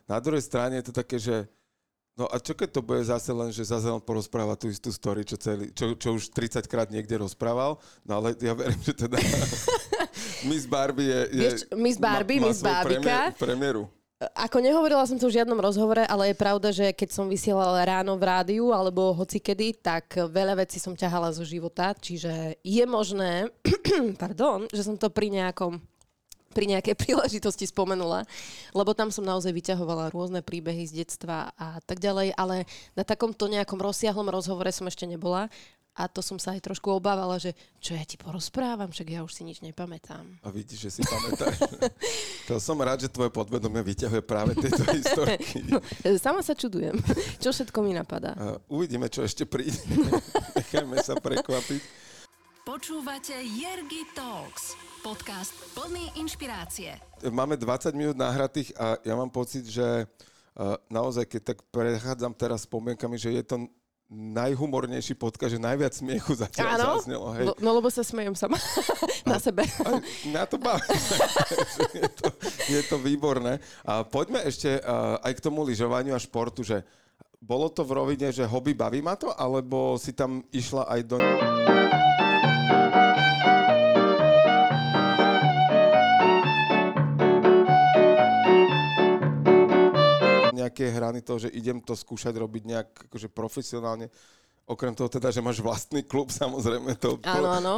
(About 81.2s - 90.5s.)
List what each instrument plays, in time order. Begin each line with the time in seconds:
Already playing: nylon-string guitar G3 A#3 D#4 G4, violin C5
81.39 fingered electric bass A#1, violin D5, darbuka tek
81.67 nylon-string guitar G3 A#3 D#4 G4, violin G5, darbuka tek
81.79 darbuka tek
81.91 fingered electric bass D#2, violin F#5, darbuka tek, darbuka dum
82.18 nylon-string guitar G3 A#3 D#4 G4, violin A5, darbuka tek
82.33 darbuka tek
82.42 fingered electric bass A#1, violin G5, darbuka dum
82.57 darbuka tek
82.69 nylon-string guitar G3 A#3 D#4 G4, violin F#5, darbuka tek
82.92 nylon-string guitar G3 A#3 D#4 G4, violin F#5, darbuka tek
83.16 fingered electric bass D#2, violin G5, darbuka dum
83.31 darbuka tek
83.43 nylon-string guitar G3 A#3 D#4 G4, violin F#5, darbuka tek
83.67 fingered electric bass A#1, violin D#5, darbuka tek
83.81 darbuka tek
83.95 nylon-string guitar G3 A#3 D#4 G4, violin D5, darbuka tek
84.08 darbuka tek
84.18 fingered electric bass D#2, violin D#5, darbuka tek, darbuka dum
84.44 nylon-string guitar G3 A#3 D#4 G4, violin F#5
84.70 fingered electric bass A#1, violin G5, darbuka dum
84.94 nylon-string guitar G3 A#3 D#4 G4, darbuka tek
85.07 darbuka tek
85.18 nylon-string guitar G3 A#3 D#4 G4, darbuka tek
85.30 darbuka tek
85.41 fingered electric bass D2, violin F#5, darbuka dum
85.55 darbuka tek
85.69 nylon-string guitar F#3 A3 D4 F#4, violin D#5, darbuka tek
85.93 fingered electric bass A1, violin F#5, darbuka tek
86.19 nylon-string guitar F#3 A3 D4 F#4, violin A#5, darbuka tek
86.32 darbuka tek
86.43 fingered electric bass D2, violin A5, darbuka tek, darbuka dum
86.70 nylon-string guitar F#3 A3 D4 F#4, darbuka tek
86.83 darbuka tek
86.95 fingered electric bass A1, darbuka dum
87.09 darbuka tek
87.19 nylon-string guitar F#3 A3 D4 F#4, darbuka tek
87.43 nylon-string guitar F#3 A3 D4 F#4, darbuka tek
87.67 fingered electric bass D2, violin F#5, darbuka dum
87.83 darbuka tek
87.94 nylon-string guitar F#3 A3 D4 F#4, violin D#5, darbuka tek
88.17 fingered electric bass A1, violin F#5, darbuka tek
88.43 nylon-string guitar F#3 A3 D4, violin A#5, darbuka tek
88.48 nylon-string guitar F#4
88.59 darbuka tek
88.68 fingered electric bass D2, violin A5, darbuka tek, darbuka dum
88.97 nylon-string guitar F#3 A3 D4 F#4, darbuka tek
89.11 darbuka tek
89.20 fingered electric bass A1, darbuka dum
89.36 darbuka tek
89.45 nylon-string guitar F#3 A3 D4 F#4, darbuka tek
89.69 nylon-string guitar F#3 A3 D4 F#4, darbuka tek
89.92 fingered electric bass D#2, violin D5, darbuka dum
90.07 darbuka tek
90.21 nylon-string guitar G3 A#3 D#4 G4, violin C5, darbuka tek
90.43 fingered electric bass A#1, violin D5, darbuka tek